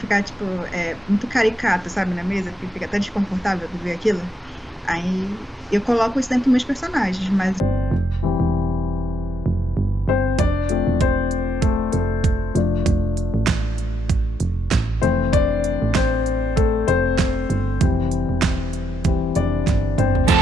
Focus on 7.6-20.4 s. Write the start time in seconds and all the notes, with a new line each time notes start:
Already playing: E3 A3 C4 D4 C5 D5
7.61 G1
7.91 F1
8.23 E3 G3 C4
8.40 E1
9.46 F1
9.77 G1
10.08 G1 C4 C5
10.38 F1 D4 D5, kick, closed hi-hat
10.69 F3 A3 C4, closed hi-hat
10.87 E1
11.01 C4 C5, kick, closed hi-hat
11.31 closed hi-hat
11.61 A3 A4, kick, closed hi-hat
11.92 F1 A3 A4, closed hi-hat
12.24 kick, closed hi-hat
12.55 F1 F3 A3 D4, closed hi-hat
12.86 F1, kick, closed hi-hat
13.17 closed hi-hat
13.34 A1
13.47 kick, snare, closed hi-hat
13.78 closed hi-hat
14.10 kick, closed hi-hat
14.40 F1, closed hi-hat
14.71 A1, kick, snare, closed hi-hat
15.02 F1 E3 A3 C4 C5, closed hi-hat
15.33 D4 D5, kick, closed hi-hat
15.64 closed hi-hat
15.82 A1
15.95 C4 C5, kick, snare, closed hi-hat
16.26 closed hi-hat
16.56 A3 A4, kick, closed hi-hat
16.88 F1 C4 C5, closed hi-hat
17.19 kick, snare, closed hi-hat
17.50 G1, closed hi-hat
17.81 F1 E3 G3 C4, kick, closed hi-hat
18.11 closed hi-hat
18.29 E1
18.42 kick, snare, closed hi-hat
18.73 closed hi-hat
19.04 E3 G3 C4, kick, closed hi-hat
19.35 F1 D4 D5, closed hi-hat
19.67 G1, kick, snare, closed hi-hat
19.98 G1 C4 C5, closed hi-hat, mid tom
20.15 floor tom
20.28 F1 F2 C3 F3 A3 C4 A4 A5, kick, closed hi-hat, crash, shaker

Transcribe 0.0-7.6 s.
ficar, tipo, é, muito caricato, sabe, na mesa, porque fica até desconfortável de ver aquilo. Aí eu coloco isso dentro dos meus personagens, mas